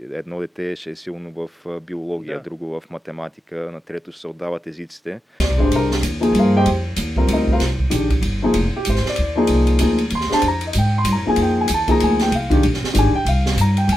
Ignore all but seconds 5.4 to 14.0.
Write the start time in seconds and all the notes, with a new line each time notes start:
5.40 D5, snare, ride
5.50 C2
5.58 G#1 G#3 D4 G4 C5, kick
5.64 C5
5.71 C2, ride
5.76 A#4
5.91 snare
6.02 D#2, hi-hat pedal, ride
6.20 F3 A#3 D#4 G#4, ride
6.32 G2, ride
6.39 F4 A#4 C5 F5
6.56 G4 C5 D#5 G5
6.66 F2, ride
6.96 D#2, hi-hat pedal, ride
7.16 G3 C4 F4 A#4, kick
7.27 D2, ride
7.33 D#4 A#4 C5 D#5
7.48 kick
7.52 F4 A#4 C5 F5
7.59 C2, snare, ride
7.79 kick
7.90 A#1 D#3 G#3 D4 G4, hi-hat pedal, ride
8.10 kick, ride
8.22 G1, ride
8.42 F3 A#3 D#4 G#4
8.54 F1, ride
8.76 G4
8.85 G#1, hi-hat pedal, ride
8.90 C5
8.96 snare
9.06 D5, muted upright bass stroke, snare
9.16 D#2, ride
9.36 F3 A#3 D#4 G#4
9.47 C2, ride
9.67 ride
9.79 D2 F3 A#3 D#4 G#4, hi-hat pedal, ride
9.98 ride
10.10 D#2, ride
10.15 C6
10.21 snare
10.29 G#3 D4 G4 C5, muted upright bass stroke, snare
10.34 A5
10.42 F2, ride
10.48 A#5
10.61 ride
10.67 D#5
10.73 G#2, hi-hat pedal, ride
10.78 G5
10.98 C6
11.04 G2, hi-hat pedal, ride
11.12 F2 A#5
11.26 D#2 F3 A#3 D#4 G#4 G#5
11.36 F2, ride
11.42 G5
11.61 G#5
11.68 D#2, hi-hat pedal, ride
11.74 A5
11.87 F3 A#3 D#4 G#4 A#5, kick, ride
12.00 D2 G#5, ride
12.19 G5, snare, ride
12.31 C2, ride
12.35 F5
12.50 D#3 G#3 D4 G4, kick, ride
12.63 A#1, ride
12.74 snare
12.82 muted upright bass stroke, snare
12.94 G#1 D#3 G#3 D4 G4, hi-hat pedal, ride
12.99 G#5
13.13 G5, muted upright bass stroke
13.25 C2 F5, ride
13.46 snare
13.56 G2, hi-hat pedal, ride
13.61 A#5
13.77 G5, ride
13.88 F2, ride
13.92 G#5